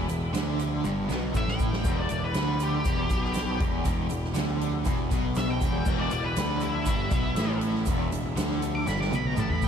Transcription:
0.09 E1 E2, closed hi-hat, shaker
0.34 D2 D3, snare, closed hi-hat, shaker
0.59 closed hi-hat, shaker
0.84 G1 G2, high tom, shaker
1.08 B1 B2, snare, shaker
1.33 A1 A2, kick, shaker
1.37 E5
1.48 G5, snare
1.59 kick, shaker
1.73 snare
1.84 E1 E2, kick, crash, shaker
1.99 D5
2.09 E1 E2 D5, closed hi-hat, shaker
2.24 B4
2.34 D2 D3, snare, closed hi-hat, shaker
2.60 G4, closed hi-hat, shaker
2.84 E1 E2, kick, closed hi-hat, shaker
3.09 B1 B2, kick, closed hi-hat, shaker
3.24 snare
3.34 snare, closed hi-hat, shaker
3.60 E1 E2, kick, closed hi-hat
3.85 E1 E2, kick, closed hi-hat, shaker
4.09 E1 E2, closed hi-hat, shaker
4.24 snare
4.34 D2 D3, snare, closed hi-hat, shaker
4.61 closed hi-hat
4.84 E1 E2, kick, closed hi-hat, shaker
5.10 B1 B2, kick, closed hi-hat, shaker
5.35 E5, snare, closed hi-hat, shaker
5.50 G5
5.60 E1 E2, kick, closed hi-hat, shaker
5.85 E1 E2, kick, crash, shaker
5.99 D5
6.11 E1 E2 D5, closed hi-hat, shaker
6.24 B4
6.36 D2 D3, snare, closed hi-hat, shaker
6.60 E4, closed hi-hat, shaker
6.86 G1 G2, kick, closed hi-hat, shaker
7.11 B1 B2, kick, closed hi-hat, shaker
7.36 A1 A2, snare, closed hi-hat, shaker
7.61 closed hi-hat
7.75 snare
7.85 E1 E2, kick, closed hi-hat, shaker
8.12 E1 E2, closed hi-hat, shaker
8.36 D2 D3, snare, closed hi-hat, shaker
8.51 snare
8.62 closed hi-hat, shaker
8.75 D6
8.86 G1 G2 B5, snare, shaker
9.00 D6, snare
9.11 B1 B2, high tom, shaker
9.15 B5
9.25 A#5, high tom
9.36 A1 A2 A5, mid tom, shaker
9.50 B5, mid tom
9.62 G5, floor tom, shaker

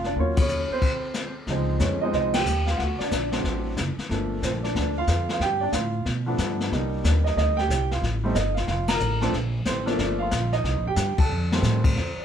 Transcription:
Already playing: F1
0.04 D4 D5, snare
0.16 D#2 F#3 A#3 C#4 F4, brush sweep, kick
0.20 C#5
0.37 kick, ride
0.41 C#4 C#5
0.48 hi-hat pedal
0.70 C4 C5, muted upright bass stroke
0.82 brush sweep, kick, crash
1.14 snare, hi-hat pedal
1.47 C#2 F3 G#3 C4 D#4, brush sweep, kick, snare
1.79 F2 C#4 C#5, kick, snare, hi-hat pedal
2.02 F3 G#3 C4 D#4 D#5
2.13 C2 D#5, brush sweep, kick, snare
2.18 D#4
2.33 G5, snare, ride
2.38 G4
2.45 D#2, hi-hat pedal
2.66 F5, snare
2.71 F4
2.77 D2 F#5, brush sweep, kick, snare
2.82 F#4
2.99 D4 D5, muted upright bass stroke, snare
3.10 A#1 D4 D5, kick, snare, hi-hat pedal
3.32 F#3 A3 C4 D4, snare
3.44 A1, brush sweep, kick, snare
3.77 F#1, kick, snare, hi-hat pedal
3.97 muted upright bass stroke, snare
4.09 G1 F3 A3 A#3 D4, brush sweep, kick, snare
4.42 A#1 C4 C5, kick, snare, hi-hat pedal
4.63 D4 D5, snare
4.75 D2 D4 D5, brush sweep, kick, snare
4.98 F4 F5
5.07 F2, kick, snare, hi-hat pedal
5.29 F4 F5, snare
5.40 G2 G4 G5, brush sweep, kick, snare
5.61 D4 D5
5.72 A2 F4 F5, kick, snare, hi-hat pedal
6.06 B2, brush sweep, kick, snare
6.26 F3 A3 B3 D4
6.38 G2, kick, snare, hi-hat pedal
6.60 snare
6.72 C2 G3 A#3 D4 D#4, brush sweep, kick, snare
7.04 D#2 D4 D5, kick, snare, hi-hat pedal
7.24 D#4 D#5, snare
7.36 D2 D#5, brush sweep, kick, snare
7.40 D#4
7.57 G4 G5, snare
7.69 C2, kick, snare, hi-hat pedal
7.91 F4 F5, snare
8.02 A1, brush sweep, kick, snare
8.24 G3 A3 C4 D#4
8.35 G1 D#4 D#5, kick, snare, hi-hat pedal
8.54 F4 F5, snare
8.67 F1 F5, brush sweep, kick, snare
8.71 F4
8.88 A#5, snare, ride
8.94 A#4
9.00 A1, hi-hat pedal
9.21 F3 A3 C4 D4 A5, snare
9.25 A4
9.33 A#1, brush sweep, kick, snare
9.65 A1 C4 C5, kick, snare, hi-hat pedal
9.86 F3 A3 A#3 D4 D5, snare
9.98 G1 D4 D5, brush sweep, kick, snare
10.19 F4 F5
10.31 A#1, kick, snare, hi-hat pedal
10.52 D#4 D#5, snare
10.64 C2, brush sweep, kick, snare
10.76 A#1
10.86 G1 G4 G5
10.96 G2, snare, hi-hat pedal
11.18 A4 A5, muted upright bass stroke, kick, crash
11.29 F2
11.52 D#3 G3 A3 C4, snare
11.62 A2, snare, hi-hat pedal
11.84 kick, crash
11.96 F2 C5, brush sweep, snare
12.17 D5, muted upright bass stroke

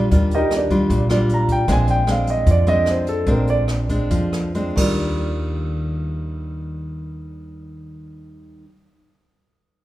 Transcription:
0.11 D#2 D#3 G3 D4 F4, kick, closed hi-hat
0.31 A#4 D#5, closed hi-hat
0.35 D#4 G4
0.51 cross-stick, closed hi-hat
0.57 D4 G4 A#4 D5
0.70 G3 D4 F4, kick, closed hi-hat
0.90 A#1 A#2, kick, closed hi-hat
1.10 G3 D4 F4, cross-stick, closed hi-hat
1.29 closed hi-hat
1.34 A#5
1.49 G5, kick, closed hi-hat
1.68 A#1 A#2 G#3 C4 D4, kick, cross-stick, closed hi-hat
1.72 G#5
1.87 G5, closed hi-hat
2.07 G#3 C4 D4, cross-stick, closed hi-hat
2.11 F5
2.27 D#5, closed hi-hat
2.46 F2 F3, kick, closed hi-hat
2.51 D5
2.66 G#3 C4 D4 D#5, closed hi-hat
2.86 cross-stick, closed hi-hat
2.91 C5
3.07 A4, closed hi-hat
3.26 A#1 A#2 G#3 C4 D4, kick, closed hi-hat
3.31 A#4
3.47 D5, closed hi-hat
3.68 cross-stick, closed hi-hat
3.89 G#3 C4 D4, kick, closed hi-hat
4.10 F2 F3, kick, closed hi-hat
4.33 cross-stick, closed hi-hat
4.55 G#3 C4 D4, closed hi-hat
4.76 D#2 D#3 G3 D4, kick, crash
4.81 F4

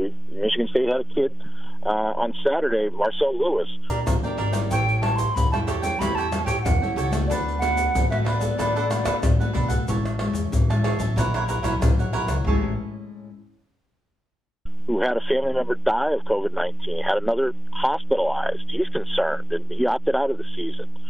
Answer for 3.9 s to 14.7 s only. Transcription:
Already playing: A#2 A#3 D4 G4 A#5
4.06 D2 A#2, pandeiro, tamborim, shaker, surdo
4.23 A#3 D4 G4 A#4 D5 G5, pandeiro, shaker
4.37 G#1 D4 A#4 D5 G5, pandeiro, surdo
4.53 G3 C#4 E4 A#4 D5 G5, pandeiro, tamborim, shaker
4.71 A1 A2 G4 A4 C#5 G5, pandeiro, shaker, surdo
4.89 pandeiro, shaker
5.02 G3 C#4 E4 G4 A4 C#5 G5 A5, pandeiro, tamborim
5.16 C6, pandeiro, shaker, surdo
5.34 E2 E3 B5, pandeiro, shaker, surdo
5.52 G3 C#4 E4 A4 C#5 G5 A5, pandeiro, tamborim, shaker
5.67 G4 A4 C#5 G5, pandeiro, tamborim, shaker, surdo
5.81 G3 C#4 E4 A4 C#5 G5, pandeiro, shaker, surdo
5.99 E2 A2 G3 C#4 E4 G4 A4 C#5 G5 B5, pandeiro, tamborim, shaker, surdo
6.15 G4 A4 C#5 G5 A5, pandeiro, shaker
6.31 G3 C#4 E4 G4 A4 C#5 G5, pandeiro, tamborim, shaker
6.44 A2 G4 A4 C#5 G5, pandeiro, shaker, surdo
6.62 E2 E3 F#5, pandeiro, tamborim, shaker, surdo
6.81 G3 C#4 E4 A4 C#5 G5, pandeiro, shaker
6.96 C#2 G4 A4 C#5 G5, pandeiro, shaker, surdo
7.11 A3 B3 F#4 A4 C#5 G5, pandeiro, tamborim, shaker
7.27 D2 D3 D4 A4 B4 D5, pandeiro, shaker, surdo
7.32 F#5
7.48 pandeiro, shaker
7.59 A3 B3 D4 F#4 A4 B4 F#5, pandeiro, tamborim, shaker
7.63 F#5
7.77 pandeiro, shaker, surdo
7.95 A1 A2, pandeiro, shaker, surdo
8.10 A3 B3 F#4 A4 B4 E5 F#5, pandeiro, tamborim, shaker
8.24 D4 A4 B4 F#5, pandeiro, tamborim, surdo
8.39 A3 B3 F#4 A4 B4 D5 F#5, pandeiro, shaker, surdo
8.58 A1 D3 A3 B3 D4 F#4 A4 B4 F#5, pandeiro, tamborim, shaker, surdo
8.76 D4 A4 B4 F#5, pandeiro, shaker
8.90 A3 B3 D4 F#4 A4 B4 F#5, pandeiro, tamborim, shaker
9.05 D3 D4 A4 B4 F#5, pandeiro, tamborim, shaker, surdo
9.23 A1 A2, pandeiro, tamborim, shaker, surdo
9.40 A3 B3 F#4 A4 B4 F#5, pandeiro, shaker
9.53 B1 D4 A4 B4 F#5, pandeiro, surdo
9.68 A4 B4 F#5, pandeiro, shaker, surdo
9.88 A1 A2 G#3 C#4 E4 C#5 E5 A5, pandeiro, shaker, surdo
10.05 pandeiro, tamborim, shaker
10.19 G#3 C#4 E4 C#5 E5 A5, pandeiro, tamborim
10.33 E2, pandeiro, shaker, surdo
10.52 A1 E3, pandeiro, shaker, surdo
10.70 G#3 C#4 E4 C#5 E5 A5, pandeiro, tamborim, shaker
10.84 G#4 C#5 E5 A5, pandeiro, tamborim
10.99 A1 F#3 C#4 E4 C#5 E5 A5, pandeiro, shaker, surdo
11.16 A#1 A#2 E4 A#4 C#5 F#5, pandeiro, tamborim, shaker, surdo
11.34 E4 A#4 C#5 F#5, pandeiro, tamborim, shaker
11.48 E4 A#4 C#5 F#5, pandeiro, shaker, surdo
11.63 A#1 F#3 C#4 E4 A#4 C#5 F#5, pandeiro, tamborim, shaker
11.81 A#1 A#2, pandeiro, tamborim, shaker, surdo
11.99 A#4 C#5 F#5, pandeiro, shaker
12.12 F#3 C#4 E4 A#4 C#5 F#5, pandeiro
12.27 C#2 A#4 C#5 F#5, pandeiro, tamborim, shaker, surdo
12.44 A1 A2 G#3 C#4 E4 G#4 C#5 E5 A5, surdo

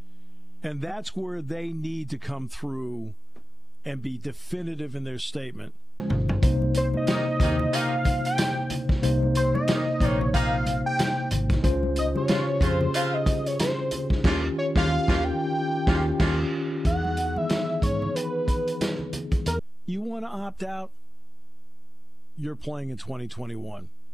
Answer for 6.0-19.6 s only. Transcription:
Already playing: F3 C#4 F4 C5 G#5
6.10 G1, mid tom, muted conga, low conga
6.29 floor tom, high conga
6.42 C2 C3 A#3 D#4 C5, kick, closed hi-hat, muted conga
6.62 high conga
6.74 C5, closed hi-hat, muted conga
6.93 C3 A#3 D#4 C5 D#5, high conga
7.07 C3 D#3 A#3 D#4, snare, closed hi-hat, high conga
7.40 D#2 C3 D#3 A#3 D#4 C5, kick, snare, closed hi-hat, muted conga
7.59 low conga
7.73 C3 D#3 A#3 D#4 F5, closed hi-hat
8.05 kick, closed hi-hat, muted conga, high conga
8.25 G5, closed hi-hat
8.38 snare, closed hi-hat, high conga
8.70 closed hi-hat, muted conga, low conga
8.89 kick, snare, high conga
9.02 C2 C3 A#3 D#4 C5, closed hi-hat
9.23 high conga
9.35 C5, closed hi-hat
9.55 D#5, high conga
9.68 C3 D#3 A#3 D#4, snare, closed hi-hat, muted conga, high conga
10.00 A#1 C3 D#3 A#3 D#4 C5, kick, closed hi-hat, muted conga
10.09 C#5
10.21 low conga
10.34 C3 D#3 A#3 D#4 F5, kick, closed hi-hat
10.66 closed hi-hat, muted conga, high conga
10.86 G5
10.99 snare, closed hi-hat, muted conga, high conga
11.31 G#1, closed hi-hat, muted conga, low conga
11.50 kick, snare, closed hi-hat, high conga
11.63 C#2 C#3 C#4 F4 C5, kick, closed hi-hat, muted conga
11.83 high conga
11.96 D#5, closed hi-hat
12.15 C#3 C#4 F4 G4 C#5, high conga
12.28 C#3 F3 C4 F4, snare, closed hi-hat, muted conga, high conga
12.61 F2 C#3 F3 C4 C#4 F4 G#4, kick, closed hi-hat, muted conga
12.68 C5
12.81 low conga
12.94 C#3 F3 C4 F4 F5, closed hi-hat
13.14 D#5
13.26 kick, closed hi-hat, high conga
13.46 C#5, closed hi-hat
13.60 C5, snare, closed hi-hat, high conga
13.91 closed hi-hat, low conga
14.10 kick, snare, high conga
14.24 D#2 C#3 D#3 F3 A#3 C#4 F4 G4, kick, snare, crash
14.58 C#5
14.76 D#2 C#3 D#3 F3 A#3 C#4 F4 G4 F5, kick, snare
15.08 D#2 C#3 D#3 F3 A#3 C#4 F4 G4, kick, snare
15.24 G5
15.87 D#2 C#3 D#3 F3 A#3 C#4 F4 G4, kick, snare
16.19 D#2 C#3 D#3 F3 A#3 C#4 F4 G4, kick, snare, crash
16.85 E2 E3 B3 D#4 G#4 F#5, kick, closed hi-hat
17.05 high conga
17.17 closed hi-hat, muted conga
17.36 D#3 E3 B3 G#4 E5, high conga
17.50 snare, closed hi-hat, muted conga, high conga
17.82 G#2 E3 B3 D#4 G#4 C#5, kick, closed hi-hat, muted conga
18.02 low conga
18.15 B4, closed hi-hat, muted conga
18.48 kick, closed hi-hat
18.68 closed hi-hat
18.81 snare, closed hi-hat, muted conga, high conga
18.99 low conga
19.13 closed hi-hat, muted conga, low conga
19.31 kick, closed hi-hat, high conga
19.46 E2 A#4, closed hi-hat, muted conga

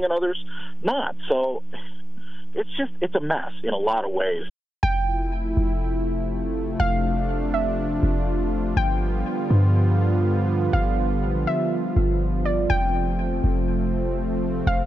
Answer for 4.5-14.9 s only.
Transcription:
4.83 F1 C3 F3 A3 E4 F4 G5
5.57 F1
6.80 F1 D4 F5
7.54 E5
8.03 F1
8.77 G1 D3 G3 B3 G5
9.51 G2
10.73 G1 F5
11.23 A1
11.47 E5
11.96 G1
12.45 D5
12.70 F1 C3 A3 C4 G5
13.44 F1
14.67 F1 G4 F5

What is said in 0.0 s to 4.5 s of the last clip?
and others not. So it's just it's a mess in a lot of ways.